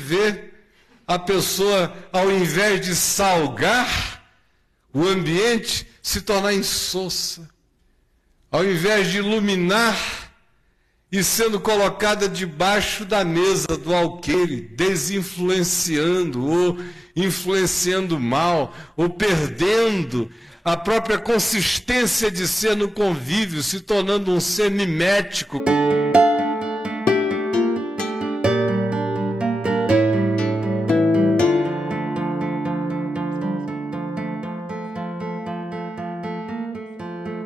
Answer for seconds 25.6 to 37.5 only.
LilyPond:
<<
  \new Staff \with { instrumentName = "Nylon-string guitar" } { \time 12/8 \key d \minor \tempo 4. = 40 d'4. g'8 f'8 g'2 e'8 d'8 e'8 | f'1~ f'4~ f'16 r8. | }
  \new Staff \with { instrumentName = "Nylon-string guitar" } { \time 12/8 \key d \minor << { <d' a'>8 <a' f''>4 <g' e''>4. <g' d''>4~ <g' d''>16 <d' bes'>16 <e' cis''>4. | <f' d''>1~ <f' d''>8 r4. | } \\ { d16 a16 d'16 a16 d'16 a16 d'16 a16 bes16 d'16 a16 d'16 bes,16 g16 d'16 g16 bes16 g16 a,16 g16 a16 g16 e16 g16 | d16 f16 a16 f16 a16 f16 a16 f16 g16 a16 f16 a16 f16 a16 f16 a16 f16 a16 f16 a16 bes16 a16 f16 a16 | } >> }
>>